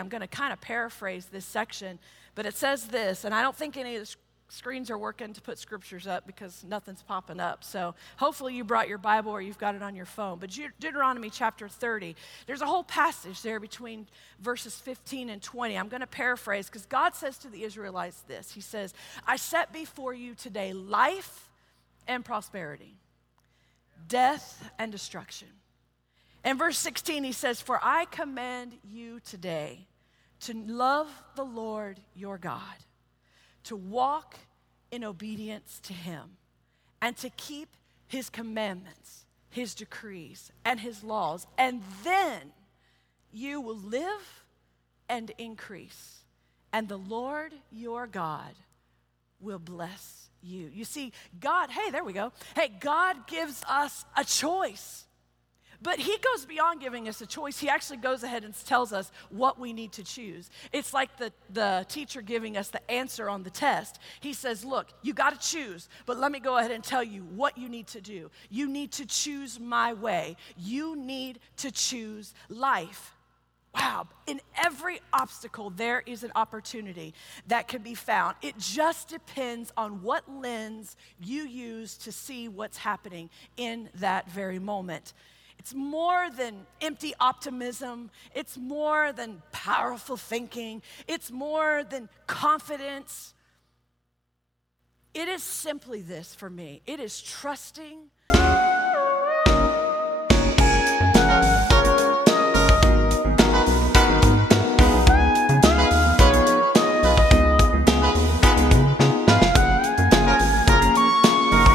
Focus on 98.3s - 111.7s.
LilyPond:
<<
  \new Staff \with { instrumentName = "Analog synth lead" } { \time 4/4 \key fis \major \tempo 4 = 107 fis''4 cis''8 dis''2 r8 | gis''4 fis''4 cis''4 dis''8. dis''16~ | dis''8. r2. r16 | gis''4 eis''4 cis''4 dis''8. dis''16~ |
dis''8. r2 r8. eis''8 | fis''16. g''32 gis''4. ais''8 cis'''4. | }
  \new Staff \with { instrumentName = "Horn section" } { \time 4/4 \key fis \major r1 | r4 r16 <eis cis' ais'>16 r8 <eis cis' ais'>16 r4 r16 <eis cis' ais'>8 | r4 r16 <gis fis' b'>16 r8 <gis fis' b'>16 r4 r16 <gis eis' b'>8 | r4 r16 <gis eis' b'>16 r8 <gis eis' b'>16 r4 r16 <gis eis' b'>8 |
r4 r16 <gis eis' b'>16 r8 <gis eis' b'>16 r4 r16 <gis eis' b'>8 | r4 r16 <eis cis' ais'>16 r8 <eis cis' ais'>16 r4 r16 <fis dis' ais'>8 | }
  \new Staff \with { instrumentName = "Tine electric piano" } { \time 4/4 \key fis \major <cis' eis' fis' gis'>8 r4. <cis' dis' ais'>8 r4 <cis' dis' cis''>8 | <cis' eis' gis' ais'>8 r8 <eis cis' gis' ais'>8 r8 <cis' eis' gis' ais'>8 r8 <cis' eis' gis' ais'>8 r8 | <b dis' fis' ais'>8 r8 <b dis' fis' ais'>8 r8 <b dis' fis' ais'>8 r8 <b dis' fis' ais'>8 <b dis' eis' gis'>8~ | <b dis' eis' gis'>8 r8 <b dis' eis' gis'>8 r8 <b dis' eis' gis'>8 r8 <b dis' eis' gis'>8 r8 |
<b dis' eis' gis'>8 r8 <b dis' eis' gis'>8 r8 <b dis' eis' gis'>8 r8 <b dis' eis' gis'>8 r8 | <ais cis' eis' gis'>8 r8 <ais cis' eis' gis'>8 r8 <ais cis' eis' gis'>8 r8 <ais cis' eis' gis'>8 r8 | }
  \new Staff \with { instrumentName = "Clean electric guitar" } { \time 4/4 \key fis \major <fis cis' eis' gis'>8 r4. <ais dis' fis' cis''>8 r4 <ais dis' fis' ais'>8 | <gis cis' eis' ais'>16 r8 <gis cis' eis' ais'>16 <gis cis' eis' ais'>16 r8 <gis cis' eis' cis''>16 r16 <gis cis' eis' ais'>16 <gis cis' eis' cis''>16 r8. <gis cis' eis' ais'>16 <gis cis' ais'>16 | <fis b dis' gis'>16 r8 <fis b dis' gis'>16 <fis b dis' gis'>16 r8 <fis b dis' ais'>16 r16 <fis b dis' gis'>16 <fis b dis' ais'>16 r8. <eis b dis' gis'>16 <eis b dis' gis'>16 | <eis b dis' gis'>16 r8 <eis b dis' gis'>16 <eis b dis' gis'>16 r8 <eis b dis' ais'>16 r16 <eis b dis' gis'>16 <eis b dis' ais'>16 r4 r16 |
<eis b dis' gis'>16 r8 <eis b dis' gis'>16 <eis b dis' gis'>16 r8 <eis b dis' ais'>16 r16 <eis b dis' gis'>16 <eis b dis' ais'>16 r8. <eis b dis' gis'>16 r16 | <eis ais cis' gis'>16 r8 <eis ais cis' gis'>16 <eis ais cis' gis'>16 r8 <eis ais cis' ais'>16 r16 <eis ais cis' gis'>16 <eis ais cis' ais'>16 r8. <eis ais cis' gis'>16 <eis ais cis' gis'>16 | }
  \new Staff \with { instrumentName = "Analog synth bass" } { \clef bass \time 4/4 \key fis \major dis,8 r4. fis,,8 r4 fis,,8 | fis,,8 r16 fis,16 fis,,8 gis,,8 fis,,8 r4 fis,,8 | gis,,8. gis,,16 gis,,8 b,,8 r16 gis,,16 gis,8 gis,16 r16 cis,16 b,,16 | cis,8 r16 cis16 cis,8 dis,8 b,,8 r4 b,,8 |
cis,8. cis,16 cis,8 dis,8 r16 cis,16 cis8 cis16 r16 gis,16 eis,,16 | fis,,8 r16 fis,16 fis,,8 gis,,8 fis,,8 r4 fis,,8 | }
  \new DrumStaff \with { instrumentName = "Drums" } \drummode { \time 4/4 <cymc bd sn>4 r4 <bd sn>4 r8 <cymc bd sn>8 | <cymc bd>8 hh8 <hh sn>8 hho8 <hh bd>16 hh16 hh8 <hh sn>8 hho16 bd16 | <hh bd>8 hh8 <hh sn>8 hho8 <hh bd>8 <hh bd>8 <hh sn>8 <hho bd>8 | <hh bd>8 hh16 hh16 <hh sn>8 hho8 <hh bd>16 hh16 hh8 <hh sn>8 hho16 bd16 |
<hh bd>8 <hh bd>8 <hh sn>8 hho8 <hh bd>16 hh16 <hh bd>8 sn8 sn16 sn16 | <hh bd>8 hh16 hh16 <hh sn>8 hho8 <hh bd>16 hh16 hh8 <hh sn>8 hho16 bd16 | }
>>